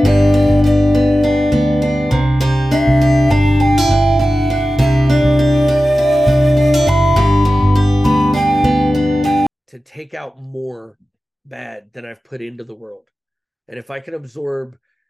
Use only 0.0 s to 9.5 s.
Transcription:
0.00 0.46 G1 loud
0.00 0.33 B3 medium
0.00 1.23 D4 medium
0.05 2.18 G2 medium
0.05 0.63 G4 medium
0.05 0.60 D5 medium
0.34 0.93 B3 medium
0.49 1.48 G1 medium
0.64 2.41 G4 medium
0.64 2.09 D5 medium
0.95 1.51 B3 medium
1.23 1.81 D4 medium
1.52 2.07 D2 medium
1.52 2.18 B3 soft
1.82 2.44 D4 medium
2.11 2.83 C2 medium
2.11 2.39 C3 medium
2.41 4.78 C3 medium
2.41 3.01 G4 medium
2.71 3.30 D4 medium
2.71 3.32 E5 medium
2.87 3.27 C2 medium
3.01 4.79 G4 medium
3.30 3.85 G1 medium
3.30 3.60 D4 medium
3.30 3.62 A5 medium
3.60 3.78 D4 medium
3.60 4.19 G5 medium
3.78 4.18 E4 soft
3.89 4.74 G1 medium
3.89 4.50 D4 medium
4.19 5.97 E4 medium
4.19 4.25 G5 medium
4.24 4.75 F#5 medium
4.50 5.09 D4 medium
4.78 5.20 C2 medium
4.78 7.16 C3 medium
4.78 5.39 G4 soft
4.78 5.07 E5 medium
5.10 5.68 D4 medium
5.10 6.90 D5 loud
5.23 6.22 C2 medium
5.39 7.17 G4 medium
5.68 6.27 D4 medium
5.98 6.56 E4 medium
6.27 6.82 C2 medium
6.27 6.57 D4 soft
6.57 6.74 D4 medium
6.74 7.23 E4 soft
6.87 7.13 F#1 medium
6.87 7.45 D4 soft
6.87 7.79 B5 medium
7.16 7.58 G1 loud
7.16 9.47 G2 medium
7.16 7.75 G4 medium
7.45 8.04 B3 medium
7.62 8.01 G1 medium
7.75 9.47 G4 medium
8.04 8.60 D2 medium
8.04 8.63 B3 medium
8.04 8.32 B5 loud
8.33 8.94 D4 medium
8.33 8.90 G5 medium
8.63 9.47 D2 medium
8.63 9.23 B3 medium
8.95 9.47 D4 medium
9.24 9.47 B3 medium
9.24 9.47 G5 medium

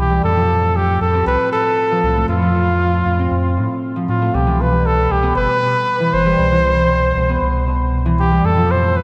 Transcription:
0.00 0.21 C2 loud
0.00 0.29 B2 medium
0.00 1.20 B3 loud
0.00 0.23 G4 medium
0.10 0.29 G3 loud
0.23 0.98 F2 loud
0.23 0.49 A2 medium
0.23 0.78 A4 loud
0.37 1.90 F3 loud
0.50 1.00 A2 medium
0.63 2.16 A3 medium
0.77 1.01 G4 loud
1.01 1.23 F2 medium
1.01 1.52 A2 medium
1.01 1.25 A4 medium
1.14 3.19 C4 loud
1.26 1.37 C2 medium
1.26 1.51 B4 loud
1.52 2.03 A2 medium
1.52 2.25 A4 loud
1.91 2.40 F3 loud
2.03 2.25 C2 medium
2.03 2.28 A2 medium
2.16 2.67 A3 loud
2.29 3.03 F2 loud
2.29 2.54 A2 medium
2.29 3.79 F4 medium
2.42 3.95 F3 loud
2.55 3.05 A2 medium
2.68 4.21 A3 medium
3.06 3.28 F2 medium
3.06 3.56 A2 medium
3.19 4.40 C4 loud
3.31 3.59 F2 loud
3.57 4.07 A2 medium
3.57 3.68 A2 medium
3.96 4.39 F3 loud
4.08 4.30 A2 medium
4.08 4.39 A2 medium
4.08 4.36 F4 medium
4.22 7.54 A3 medium
4.34 5.08 C2 loud
4.34 4.59 B2 medium
4.34 4.62 G4 medium
4.47 4.65 E3 loud
4.60 5.09 B2 medium
4.60 4.88 B4 medium
4.72 6.24 G3 medium
4.86 5.13 A4 loud
5.11 5.33 C2 medium
5.11 5.60 B2 medium
5.11 5.35 G4 medium
5.23 7.29 B3 loud
5.36 5.47 G1 medium
5.36 6.15 B4 loud
5.62 6.12 B2 medium
6.00 6.19 E3 loud
6.13 6.35 G1 medium
6.13 6.38 B2 medium
6.13 7.67 C5 loud
6.26 6.77 G3 loud
6.39 7.13 C2 loud
6.39 6.64 B2 medium
6.52 6.70 E3 loud
6.65 7.16 B2 medium
6.79 8.30 G3 medium
7.16 7.38 C2 medium
7.16 7.66 B2 medium
7.29 9.03 B3 loud
7.42 8.41 C2 loud
7.68 8.18 B2 medium
8.06 8.24 E3 loud
8.19 8.50 B2 medium
8.19 8.47 G4 medium
8.31 8.50 G3 medium
8.44 9.03 F2 loud
8.44 8.69 A2 medium
8.44 8.73 A4 medium
8.57 9.03 F3 loud
8.70 9.03 A2 medium
8.70 8.98 C5 medium
8.82 9.03 A3 medium
8.97 9.03 B4 loud

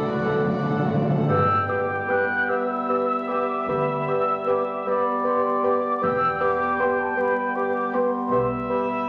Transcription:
0.00 0.07 D3 medium
0.00 0.95 F#3 medium
0.00 0.91 A3 medium
0.00 0.95 D4 medium
0.00 0.91 A4 medium
0.00 0.96 D5 medium
0.00 0.84 B5 loud
0.06 1.14 D2 medium
0.06 0.46 E2 medium
0.06 0.14 D3 medium
0.06 0.26 A3 medium
0.06 0.26 F#4 medium
0.06 0.26 D5 medium
0.06 0.92 F#6 medium
0.15 0.21 D3 medium
0.22 0.29 D3 medium
0.22 0.47 D4 soft
0.22 0.46 A4 medium
0.22 0.47 A4 soft
0.22 0.46 F#5 medium
0.30 0.38 D3 medium
0.39 0.45 D3 medium
0.46 0.88 F#2 medium
0.46 0.53 D3 medium
0.46 0.65 A3 medium
0.46 0.65 F#4 medium
0.46 0.66 D5 medium
0.54 0.61 D3 medium
0.62 0.68 D3 medium
0.62 0.87 D4 medium
0.62 0.87 A4 medium
0.62 0.87 A4 soft
0.62 0.87 F#5 medium
0.70 0.76 D3 medium
0.78 0.84 D3 loud
0.85 1.29 A2 medium
0.85 0.92 D3 loud
0.85 1.08 A3 medium
0.85 1.07 F#4 medium
0.85 1.08 F#4 medium
0.85 1.08 D5 soft
0.93 1.01 D3 loud
1.02 1.08 D3 loud
1.07 1.16 D3 loud
1.07 1.28 D4 soft
1.07 1.28 A4 medium
1.07 1.28 A4 soft
1.07 1.28 F#5 soft
1.17 1.25 D3 loud
1.28 2.28 G1 medium
1.28 2.28 G2 medium
1.28 2.46 G2 medium
1.28 3.66 G3 medium
1.28 1.45 B3 medium
1.28 3.65 B3 medium
1.28 1.44 G4 medium
1.28 2.46 G5 medium
1.28 1.71 E6 loud
1.68 1.84 B3 medium
1.68 1.85 G4 medium
1.68 2.12 D6 medium
2.09 2.25 B3 medium
2.09 2.39 B3 medium
2.09 2.25 G4 medium
2.09 2.40 G4 medium
2.09 2.40 G5 medium
2.09 2.51 F#6 loud
2.49 2.65 B3 medium
2.49 2.65 G4 medium
2.49 4.90 E5 medium
2.49 3.29 E6 medium
2.89 3.05 B3 medium
2.89 3.05 G4 medium
3.28 3.44 B3 medium
3.28 3.59 B3 medium
3.28 3.46 G4 medium
3.28 3.59 G4 medium
3.28 3.59 G5 medium
3.28 3.71 D6 medium
3.68 4.66 D2 medium
3.68 4.85 G3 medium
3.68 3.84 B3 medium
3.68 4.85 B3 medium
3.68 3.85 G4 medium
3.68 4.11 B5 medium
4.07 4.23 B3 medium
4.07 4.24 G4 medium
4.07 4.50 E6 loud
4.47 4.63 B3 medium
4.47 4.77 B3 medium
4.47 4.63 G4 medium
4.47 4.78 G4 medium
4.47 4.78 G5 medium
4.47 4.87 D6 medium
4.86 6.00 G3 medium
4.86 5.02 B3 medium
4.86 6.00 B3 medium
4.86 5.02 G4 medium
4.86 6.02 D5 medium
4.86 5.28 B5 medium
5.24 5.40 B3 medium
5.24 5.42 G4 medium
5.24 5.67 C6 medium
5.63 5.79 B3 medium
5.63 5.93 B3 medium
5.63 5.80 G4 medium
5.63 5.93 G4 medium
5.63 5.93 G5 medium
5.63 6.05 D6 loud
6.01 6.97 E1 medium
6.01 6.97 E2 medium
6.01 7.17 G3 medium
6.01 6.17 B3 medium
6.01 7.16 B3 medium
6.01 6.19 G4 medium
6.01 8.00 G5 medium
6.01 6.43 E6 loud
6.40 6.56 B3 medium
6.40 6.57 G4 medium
6.40 6.82 D6 loud
6.79 6.95 B3 medium
6.79 7.08 B3 medium
6.79 6.96 G4 medium
6.79 7.09 G4 medium
6.79 7.09 G5 medium
6.79 7.01 C6 medium
6.99 7.17 A5 loud
7.17 9.09 G3 medium
7.17 7.33 B3 medium
7.17 9.09 B3 medium
7.17 7.34 G4 medium
7.17 7.57 B5 loud
7.56 7.72 B3 medium
7.56 7.72 G4 medium
7.56 7.96 D6 loud
7.93 8.22 B3 medium
7.93 8.10 B3 medium
7.93 8.09 G4 medium
7.93 8.22 G4 medium
7.93 8.22 G5 medium
7.93 8.45 C6 medium
8.31 9.09 B1 medium
8.31 9.09 B2 medium
8.31 8.47 B3 medium
8.31 8.47 G4 medium
8.31 9.09 E5 loud
8.69 8.86 B3 medium
8.69 8.86 G4 medium
8.69 9.09 B5 loud

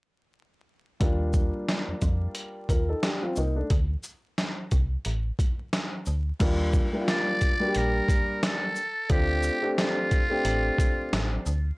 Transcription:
1.00 1.52 D#2 loud
1.00 3.66 G3 medium
1.00 2.66 A#3 medium
1.00 2.66 D4 medium
1.00 2.67 F4 medium
1.00 kick loud
1.00 closed hi-hat medium
1.33 kick medium
1.33 shaker medium
1.69 snare medium
1.69 closed hi-hat medium
1.88 1.94 F2 soft
2.02 2.28 F2 medium
2.02 kick medium
2.02 closed hi-hat soft
2.02 shaker soft
2.35 closed hi-hat medium
2.69 2.95 D#2 medium
2.69 2.88 F4 soft
2.69 2.88 A#4 medium
2.69 kick medium
2.69 closed hi-hat soft
2.69 shaker soft
2.89 3.03 D#4 soft
2.89 3.02 A4 medium
3.03 3.22 D4 medium
3.03 3.21 G4 medium
3.03 snare loud
3.03 closed hi-hat medium
3.23 3.37 C4 medium
3.23 3.36 F4 medium
3.36 3.63 C2 medium
3.36 3.56 A#3 soft
3.36 3.55 D#4 medium
3.36 shaker soft
3.56 3.70 A3 soft
3.56 3.70 D4 medium
3.70 3.96 D2 loud
3.70 kick loud
3.70 closed hi-hat medium
4.03 shaker medium
4.38 snare medium
4.38 closed hi-hat medium
4.71 4.97 C2 medium
4.71 kick medium
4.71 closed hi-hat soft
4.71 shaker soft
5.05 5.31 A1 loud
5.05 closed hi-hat medium
5.39 kick medium
5.39 closed hi-hat soft
5.39 shaker soft
5.73 snare loud
5.73 closed hi-hat medium
6.06 6.32 D2 medium
6.06 shaker soft
6.39 6.81 D#2 loud
6.39 6.85 G3 medium
6.39 6.85 A#3 medium
6.39 6.86 D4 medium
6.39 6.86 F4 medium
6.39 kick loud
6.39 closed hi-hat medium
6.39 crash medium
6.73 kick medium
6.73 shaker medium
6.93 7.50 G3 medium
6.93 7.50 A#3 medium
6.93 7.50 D4 medium
6.93 6.99 E4 medium
7.01 7.54 F4 medium
7.08 7.79 D5 loud
7.08 snare loud
7.08 closed hi-hat medium
7.41 kick medium
7.41 closed hi-hat soft
7.41 shaker soft
7.60 8.74 G3 medium
7.60 8.75 A#3 medium
7.60 8.75 D4 medium
7.60 7.67 F#4 medium
7.68 8.79 G4 medium
7.75 8.01 A#1 medium
7.75 8.44 A#4 medium
7.75 closed hi-hat medium
8.09 kick medium
8.09 closed hi-hat medium
8.09 shaker medium
8.43 9.07 A4 medium
8.43 snare loud
8.43 closed hi-hat medium
8.76 shaker soft
9.09 9.50 D2 loud
9.09 9.55 A3 medium
9.09 9.55 C4 medium
9.09 9.55 D4 medium
9.09 9.55 F4 medium
9.09 9.74 G4 medium
9.09 kick loud
9.09 closed hi-hat medium
9.43 shaker medium
9.62 10.19 A3 medium
9.62 10.19 C4 medium
9.62 10.20 D4 medium
9.62 10.20 G4 medium
9.78 11.43 F4 medium
9.78 snare loud
9.78 closed hi-hat medium
10.11 kick medium
10.11 closed hi-hat soft
10.11 shaker soft
10.30 11.44 A3 medium
10.30 11.45 C4 medium
10.30 11.45 D4 medium
10.30 11.45 G4 medium
10.45 10.70 A1 loud
10.45 closed hi-hat medium
10.78 kick medium
10.78 closed hi-hat soft
10.78 shaker medium
11.13 11.38 A1 loud
11.13 snare loud
11.13 closed hi-hat medium
11.46 11.72 D2 loud
11.46 shaker soft

